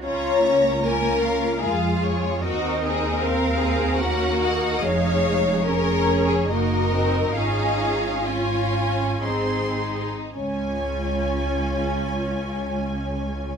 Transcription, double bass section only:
0.04 C#2
1.64 F2
2.45 D#2
4.85 F1
6.49 F#1
7.34 G#1
9.24 G#1
10.36 C#2

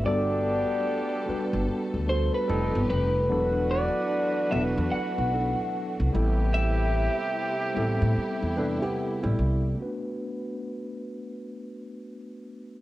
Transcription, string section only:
Already playing: A3 B3
0.04 G3 A4
2.47 F3 D#4 G4
3.28 E3 D4 F#4
6.12 C3 G4 B4
7.74 E4

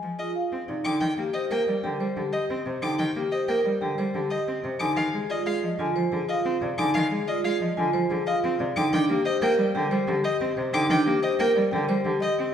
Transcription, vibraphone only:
0.19 F4
0.68 D#4
0.85 D#4
1.34 G4
1.51 A#4
1.84 G4
2.00 C5
2.33 G4
2.82 D#4
3.32 G4
3.49 A#4
3.82 G4
3.98 C5
4.31 G4
4.80 D#4
5.30 F4
5.46 G#4
5.79 F4
5.96 C5
6.29 F4
6.78 D#4
7.28 F4
7.44 G#4
7.77 F4
7.93 C5
8.27 F4
8.76 D#4
8.93 D4
9.26 G4
9.42 A#4
9.75 G4
9.91 C5
10.24 G4
10.73 D#4
10.90 D4
11.23 G4
11.39 A#4
11.73 G4
11.89 C5
12.22 G4

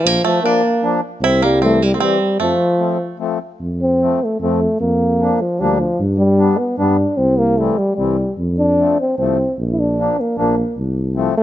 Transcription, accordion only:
0.43 F3 A#3 D4
0.82 F3 A#3 D4
1.61 E3 G3 C4
2.00 E3 G3 C4
2.78 F3 A3 C4
3.19 F3 A3 C4
4.01 F3 A3 C4
4.42 F3 A3 C4
5.21 F3 A#3 D4
5.60 F3 A#3 D4
6.38 G3 B3 D4
6.78 G3 B3 D4
7.58 E3 G3 C4
7.98 E3 G3 C4
8.79 F3 A3 C4
9.19 F3 A3 C4
9.98 F3 A#3 D4
10.37 F3 A#3 D4
11.16 F3 A3 C4

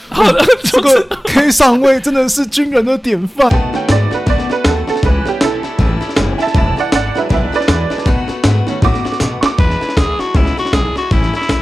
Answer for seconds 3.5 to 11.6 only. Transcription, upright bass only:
3.51 B2
3.74 muted upright bass stroke
3.89 G#2
4.12 muted upright bass stroke
4.27 F#2
4.50 muted upright bass stroke
4.65 D#2
4.88 muted upright bass stroke
5.03 C#2
5.26 muted upright bass stroke
5.41 B1
5.64 muted upright bass stroke
5.79 A1
6.01 muted upright bass stroke
6.17 F#1
6.39 muted upright bass stroke
6.55 E1
6.77 muted upright bass stroke
6.93 G#1
7.15 muted upright bass stroke
7.30 B1
7.52 muted upright bass stroke
7.68 E2
7.91 muted upright bass stroke
8.06 B2
8.29 muted upright bass stroke
8.44 G#2
8.67 muted upright bass stroke
8.82 A2
9.05 muted upright bass stroke
9.21 B2
9.42 muted upright bass stroke
9.59 E2
9.81 muted upright bass stroke
9.97 D2
10.19 muted upright bass stroke
10.34 C#2
10.57 muted upright bass stroke
10.73 B1
10.96 muted upright bass stroke
11.11 A1
11.34 muted upright bass stroke
11.49 B1

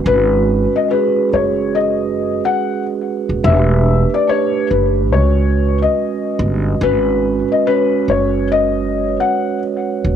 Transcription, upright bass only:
0.06 G#1
1.33 F#1
3.29 D#1
3.44 E1
4.71 F#1
5.13 C#2
6.39 G1
6.81 G#1
8.08 F#1
10.05 D#1

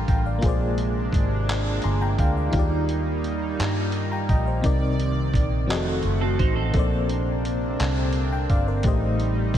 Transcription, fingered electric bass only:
0.09 A1
0.43 A#1
1.14 G#1
1.85 G1
2.19 D2
2.54 D#2
3.60 G2
4.30 A#1
4.65 C2
5.34 A#1
5.70 F1
6.05 F#1
6.40 A1
6.75 A#1
7.80 C2
8.50 G1
8.85 A1

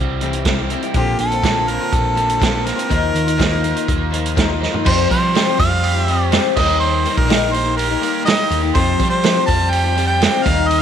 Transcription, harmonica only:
0.97 G4
1.20 A4
1.69 A#4
1.94 A4
2.66 A#4
4.86 C5
5.10 C5
5.59 F5
6.56 D#5
6.79 C5
7.17 A#4
7.52 C5
7.77 A#4
8.25 D#5
8.74 C5
9.10 C5
9.46 A5
9.70 G5
10.07 G5
10.43 F5
10.67 D#5

